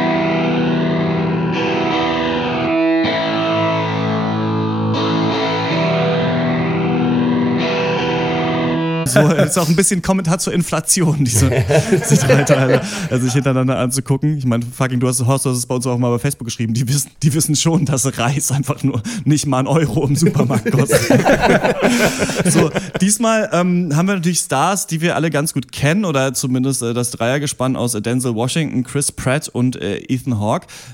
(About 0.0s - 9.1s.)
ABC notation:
X:1
M:4/4
L:1/8
Q:1/4=79
K:Edor
V:1 name="Overdriven electric guitar" clef=bass
[E,,B,,E,G,B,E]4 [E,,B,,E,G,B,E] [E,,B,,E,G,B,E]2 z | [A,,E,A,CE]4- [A,,E,A,CE] [A,,E,A,CE] [A,,E,A,CE] [E,,B,,E,G,B,E]- | [E,,B,,E,G,B,E]4 [E,,B,,E,G,B,E] [E,,B,,E,G,B,E]2 z |]